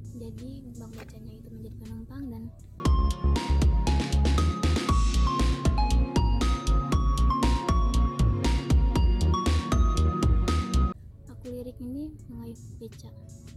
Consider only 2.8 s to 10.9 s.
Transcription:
<<
  \new Staff \with { instrumentName = "Synth bell" } { \time 4/4 \key bes \minor \tempo 4 = 118 c'''4 bes''4 aes''4 ees'''4 | des'''8. c'''4 aes''8. bes''8 ees'''4 | des'''8. c'''16 bes''8 des'''4. bes''4 | bes''8. des'''8. ees'''4 r8 ees'''4 | }
  \new Staff \with { instrumentName = "String machine" } { \clef bass \time 4/4 \key bes \minor << { f'1 | f'1~ | f'1~ | f'1 | } \\ { <des f aes>1 | <des bes c'>1~ | <des bes c'>1 | <ees ges>1 | } >> }
  \new Staff \with { instrumentName = "Analog synth bass" } { \clef bass \time 4/4 \key bes \minor des,16 des,16 r16 des,16 r16 des,16 des,16 r16 des,16 r16 des,16 des,16 ees,16 r16 ees,16 r16 | bes,,16 r16 bes,,16 r16 bes,,16 r16 bes,,16 r16 bes,,16 r16 bes,,16 r16 bes,,16 r16 aes,,16 r16 | bes,,16 r16 bes,,16 r16 bes,,16 r16 bes,,16 r16 bes,,16 r16 bes,,16 r16 bes,,16 r16 des,16 r16 | ees,16 r16 ees,16 r16 ees,16 r16 ees,16 r16 ees,16 r16 ees,16 r16 ees,16 r16 c,16 r16 | }
  \new DrumStaff \with { instrumentName = "Drums" } \drummode { \time 4/4 <hh bd>8 hh8 <hh sn>8 <hh bd>8 <hh sn>16 sn16 hh16 sn16 <hh sn>8 <hh sn>16 sn16 | <cymc hh bd>8 hh8 <hh sn>8 <cb hh bd>8 hh8 <hh bd toml>8 <hh sn>8 hh8 | <hh bd>8 hh8 <hh sn>8 <cb hh bd>8 hh8 <hh toml>8 <hh sn>8 <hh bd>8 | <hh bd>8 hh8 <hh sn>8 <cb hh bd>8 hh8 <hh bd toml>8 <hh sn>8 hh8 | }
>>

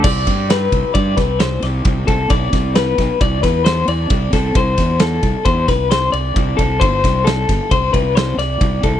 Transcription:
<<
  \new Staff \with { instrumentName = "Clean electric guitar" } { \time 5/4 \key c \lydian \tempo 4 = 133 d''4 b'4 d''8 b'8 c''8 d''4 a'8 | d''4 b'4 d''8 b'8 c''8 d''4 a'8 | c''4 a'4 c''8 b'8 c''8 d''4 a'8 | c''4 a'4 c''8 b'8 c''8 d''4 a'8 | }
  \new Staff \with { instrumentName = "Clean electric guitar" } { \time 5/4 \key c \lydian <g c' g'>1~ <g c' g'>4 | r1 r4 | r1 r4 | r1 r4 | }
  \new Staff \with { instrumentName = "Fingered electric bass" } { \clef bass \time 5/4 \key c \lydian c,8 g,4 c,16 r16 g,8 c,4 c,8 c,8 c,8 | b,,8 c,4 b,,16 r16 c,8 e,4 e,8 c,8 c,8 | c,8 e,4 c,16 r16 e,8 c,4 c,8 c,8 c,8 | g,,8 c,4 g,,16 r16 c,8 c,4 c,8 c,8 c,8 | }
  \new DrumStaff \with { instrumentName = "Drums" } \drummode { \time 5/4 <cymc bd>8 <bd cymr>8 <cymr sn>8 <bd cymr>8 <bd cymr>8 <bd cymr sn>8 <cymr sn>8 <cymr sn>8 <bd cymr sn>8 <bd cymr>8 | <bd cymr>8 <bd cymr sn>8 <cymr sn>8 <bd cymr sn>8 <bd cymr>8 <bd cymr sn>8 <cymr sn>8 cymr8 <bd cymr>8 <bd cymr sn>8 | <bd cymr>8 <bd cymr sn>8 <cymr sn>8 <bd cymr>8 <bd cymr>8 <bd cymr sn>8 <cymr sn>8 cymr8 <bd cymr>8 <bd cymr>8 | <bd cymr>8 <bd cymr sn>8 <cymr sn>8 <bd cymr sn>8 <bd cymr>8 <bd cymr>8 <cymr sn>8 <cymr sn>8 <bd cymr>8 <bd cymr>8 | }
>>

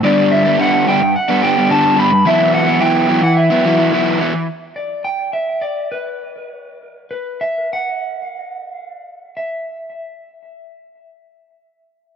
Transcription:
<<
  \new Staff \with { instrumentName = "Clean electric guitar" } { \time 4/4 \key e \minor \tempo 4 = 105 d''8 e''8 fis''8 g''8 fis''8 g''8 a''8 b''8 | e''8 fis''8 g''8. fis''16 e''4. r8 | r8 d''8 g''8 e''8 d''8 b'4 r8 | r8 b'8 e''8 fis''2 r8 |
e''1 | }
  \new Staff \with { instrumentName = "Overdriven electric guitar" } { \time 4/4 \key e \minor <g, d g b d'>8. <g b d'>16 <g, d g b d'>8 <d g b d'>8. <g b d'>16 <d g b d'>16 <g b d'>16 <g, d g b d'>8 <d g b d'>8 | <e fis b e'>8. <fis b e'>16 <e fis b e'>8 <e fis b e'>8. <fis b e'>16 <e fis b e'>16 <fis b e'>16 <e fis b e'>8 <e fis b e'>8 | r1 | r1 |
r1 | }
>>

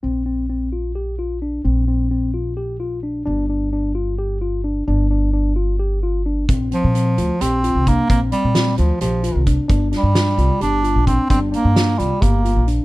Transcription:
<<
  \new Staff \with { instrumentName = "Tine electric piano" } { \time 7/8 \key bes \major \tempo 4 = 131 c'8 c'8 c'8 f'8 g'8 f'8 d'8 | c'8 c'8 c'8 f'8 g'8 f'8 d'8 | d'8 d'8 d'8 f'8 g'8 f'8 d'8 | d'8 d'8 d'8 f'8 g'8 f'8 d'8 |
c'8 c'8 c'8 f'8 g'8 f'8 d'8 | c'8 c'8 c'8 f'8 g'8 f'8 d'8 | d'8 d'8 d'8 f'8 g'8 f'8 d'8 | d'8 d'8 d'8 f'8 g'8 f'8 d'8 | }
  \new Staff \with { instrumentName = "Bass clarinet" } { \time 7/8 \key bes \major r2. r8 | r2. r8 | r2. r8 | r2. r8 |
r8 f4. c'4 bes8 | bes8 g4 f8 f4 r8 | r8 g4. d'4 c'8 | c'8 bes4 g8 bes4 r8 | }
  \new Staff \with { instrumentName = "Upright bass" } { \clef bass \time 7/8 \key bes \major bes,,2.~ bes,,8 | bes,,2.~ bes,,8 | g,,2.~ g,,8 | g,,2.~ g,,8 |
bes,,8 r16 bes,8. d,16 r16 bes,,8. c,8 r16 | bes,,8 r16 bes,8. d,16 r16 bes,,8. c,8 r16 | g,,8 r16 g,8. c,16 r16 g,,8. bes,,8 r16 | g,,8 r16 g,8. c,16 r16 g,,8. bes,,8 r16 | }
  \new DrumStaff \with { instrumentName = "Drums" } \drummode { \time 7/8 r4 r4 r4. | r4 r4 r4. | r4 r4 r4. | r4 r4 r4. |
<hh bd>8 hh8 hh8 hh8 hh8 hh8 <hh bd>8 | <hh bd>8 hh8 <hh sn>8 hh8 hh8 hh8 <hh bd>8 | <hh bd>8 <hh sn>8 <hh sn>8 hh8 hh8 hh8 <hh bd>8 | <hh bd>8 hh8 <hh sn>8 hh8 <hh bd>8 hh8 hh8 | }
>>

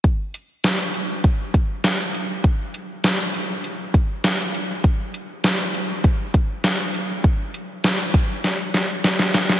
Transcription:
\new DrumStaff \with { instrumentName = "Drums" } \drummode { \time 4/4 \tempo 4 = 100 <hh bd>8 hh8 <hh sn>8 hh8 <hh bd>8 <hh bd>8 <hh sn>8 hh8 | <hh bd>8 hh8 <hh sn>8 hh8 hh8 <hh bd>8 <hh sn>8 hh8 | <hh bd>8 hh8 <hh sn>8 hh8 <hh bd>8 <hh bd>8 <hh sn>8 hh8 | <hh bd>8 hh8 <hh sn>8 <hh bd>8 <hh sn>8 <hh sn>8 <hh sn>16 sn16 <hh sn>16 sn16 | }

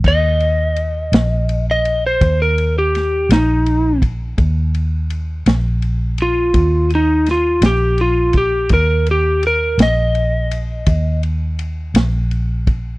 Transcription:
<<
  \new Staff \with { instrumentName = "Lead electric guitar" } { \time 12/8 \key ees \major \tempo 4. = 55 ees''2~ ees''16 ees''8 c''8 bes'8 g'8. ees'4 r8 | r2 r8 f'4 ees'8 f'8 g'8 f'8 g'8 | bes'8 g'8 bes'8 ees''2 r2 r8 | }
  \new Staff \with { instrumentName = "Fingered electric bass" } { \clef bass \time 12/8 \key ees \major ees,4. bes,,4. ees,4. bes,,4. | ees,4. bes,,4. ees,4. bes,,4. | ees,4. bes,,4. ees,4. bes,,4. | }
  \new DrumStaff \with { instrumentName = "Drums" } \drummode { \time 12/8 <cymc bd>8 cymr8 cymr8 <cymr sn>8 cymr8 cymr8 <bd cymr>8 cymr8 <cymr sn>8 <cymr sn>8 cymr8 <bd cymr>8 | <bd cymr>8 cymr8 cymr8 <cymr sn>8 cymr8 cymr8 <bd cymr>8 cymr8 <cymr sn>8 <cymr sn>8 cymr8 <bd cymr>8 | <bd cymr>8 cymr8 cymr8 <cymr sn>8 cymr8 cymr8 <bd cymr>8 cymr8 cymr8 <cymr sn>8 cymr8 <bd cymr>8 | }
>>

